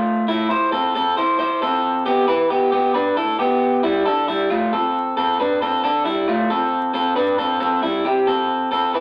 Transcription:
clean electric guitar
Already playing: A3 F4
0.28 A3 E4
0.50 E4 C5
0.72 C4 A4
0.95 C4 A4
1.17 E4 C5
1.39 E4 C5
1.62 C4 A4
2.06 B3 G4
2.28 E4 B4
2.50 B3 G4
2.72 B3 G4
2.94 D4 B4
3.17 E4 A4
3.39 B3 G4
3.83 G3 E4
4.06 D4 A4
4.28 G3 E4
4.50 A3 F4
4.73 C4 A4
5.17 C4 A4
5.40 D4 B4
5.62 C4 A4
5.84 D4 A4
6.05 G3 E4
6.28 A3 F4
6.50 C4 A4
6.94 C4 A4
7.16 D4 B4
7.38 C4 A4
7.60 C4 A4
7.83 G3 E4
8.05 C4 G4
8.27 C4 A4
8.71 C4 A4
8.94 E4 B4

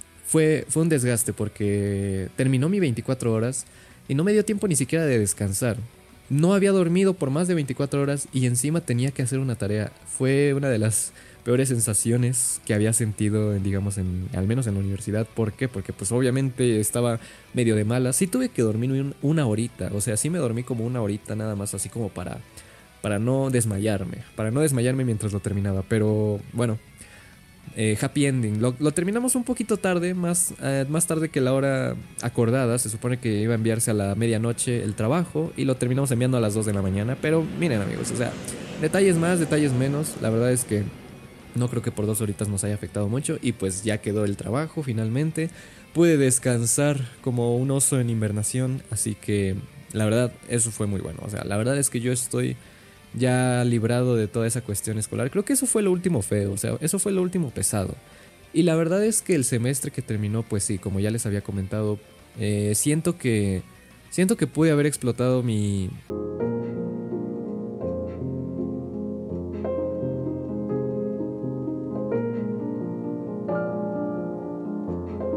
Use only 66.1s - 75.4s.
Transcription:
felt piano
Already playing: F2 C3 G#3 D#4 F4 G#4
66.40 A#2 A#4
66.76 F3
67.11 G#3 D4 F4
67.45 G#3
67.81 F2 C5
68.20 C3
68.57 G#3 C4 F4
68.93 G#3
69.29 F2
69.53 G#3
69.64 C5
69.78 D#4
70.02 C3
70.26 D#4
70.48 G#3
70.69 C3 G#4
70.96 G#3
71.20 D#4
71.43 C3
71.67 D#4
71.91 G#3
71.95 C5
72.11 A#2 A#4
72.37 G#3
72.60 D4
72.81 F3
73.04 D4
73.27 G#3
73.48 F3 D5 G#5 D6
73.55 F6
73.72 G#3
73.96 D4
74.17 F3
74.42 D4
74.65 G#3
74.87 F2
75.10 G#3
75.20 C5
75.33 D#4

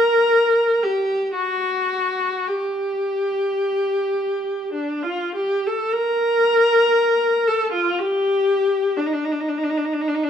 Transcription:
viola
Already playing: A#4
0.83 G4
1.35 F#4
2.47 G4
4.73 D4
5.02 F4
5.35 G4
5.67 A4
5.93 A#4
7.47 A4
7.71 F4
7.98 G4
8.97 D4
9.06 D#4
9.13 D4
9.24 D#4
9.32 D4
9.40 D#4
9.48 D4
9.58 D#4
9.64 D4
9.70 D#4
9.77 D4
9.85 D#4
9.93 D4
10.01 D#4
10.08 D4
10.14 D#4
10.23 D4

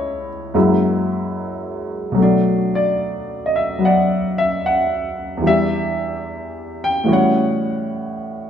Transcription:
grand piano
Already playing: C#2 C#3 G3 B3 E4 B4 C#5 D#5
0.54 F#2 F#3 G#3 A#3 E4
2.12 B2 F#3
2.18 A3
2.22 D4
2.75 D5
3.46 D#5
3.56 E5
3.79 F#3 B3
3.85 D5 F#5
4.38 E5
4.66 F#5
5.37 E2 E3
5.42 G3 D4 G4
5.47 E5
6.84 G5
7.04 A2 E3 G3 B3 C#4
7.08 F#4 C#5
7.13 F#5

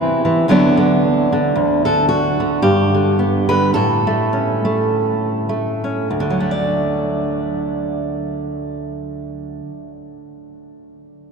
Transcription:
steel-string acoustic guitar
Already playing: E3 C4 E4
0.25 E3
0.48 D2 D3 F#3 B3 D4
0.77 D3
1.33 D3
1.55 D2
1.85 D3 A4
2.09 F#4
2.40 D3
2.62 G2 G4
2.94 D3
3.19 B3
3.49 D3 B4
3.74 A2 A4
4.07 A3
4.33 C#4
4.65 A3
5.49 A3
5.84 C#4
6.11 D2
6.20 D3
6.30 F#3
6.40 A3
6.51 D5

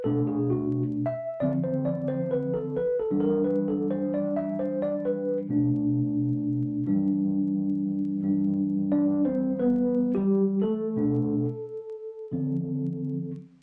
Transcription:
tine electric piano
0.04 B2 A3 D4 A4
0.27 G#4
0.50 F#4
1.06 E5
1.40 D3 F3 C4 D5
1.64 C5
1.85 D5
2.08 C5
2.31 B4
2.54 A4
2.76 B4
2.99 A4
3.11 E3 G3 D4
3.20 A#4
3.44 B4
3.68 A4
3.91 C5
4.14 D5
4.36 E5
4.59 C5
4.82 D5
5.05 B4
5.49 B2 A3 D4
6.86 E3 G3 D4
8.22 E3 G3 D4
8.92 D4 D5
9.25 C4 C5
9.59 B3 B4
10.15 G3 G4
10.62 A3 A4
10.96 B2 A3 D4
12.31 D3 F3 C4

